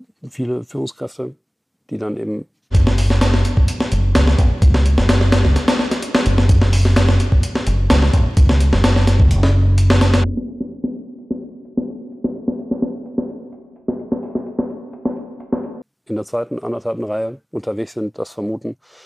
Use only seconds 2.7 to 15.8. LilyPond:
<<
  \new Staff \with { instrumentName = "Fingered electric bass" } { \clef bass \time 4/4 \key fis \minor \tempo 4 = 128 fis,,4. r4 fis,,8 cis,8 a,,16 r16 | cis,8. fis,,4 cis,16 r4. fis,,8~ | fis,,4. r4 fis,,8 cis,8 a,,16 r16 | cis,8. fis,,4 cis,16 fis,,2 |
r1 | r1 | r1 | }
  \new DrumStaff \with { instrumentName = "Drums" } \drummode { \time 4/4 <hh bd>16 sn16 hho16 sn16 <hh sn>16 sn16 hh16 bd16 hh16 sn16 hh8 <hh sn>16 sn16 <hh bd>8 | <hh bd>16 sn16 hh16 sn16 <hh sn>16 sn16 <hh sn>16 sn16 <hh sn>16 <hh sn>16 sn16 <hh sn>16 hh16 sn16 hh16 sn16 | <hh bd>16 sn16 hho16 sn16 <hh sn>16 sn16 hh16 bd16 hh16 sn16 hh8 <hh sn>16 sn16 <hh bd>8 | <hh bd>16 sn16 hh16 sn16 <hh sn>16 sn16 <hh sn>16 bd16 hh16 sn8. hh16 sn16 <hh sn>16 <hh sn>16 |
r16 sn16 hho16 sn16 hh16 sn16 hh8 hh16 sn16 hh8 hh16 sn16 hh8 | hh16 sn16 hh16 sn16 hh16 sn16 <hh sn>8 hh16 sn16 hh8 hh8 hh16 sn16 | hh16 sn16 hho16 sn16 hh16 sn16 hh8 hh16 sn16 hh8 hh16 sn16 hh8 | }
>>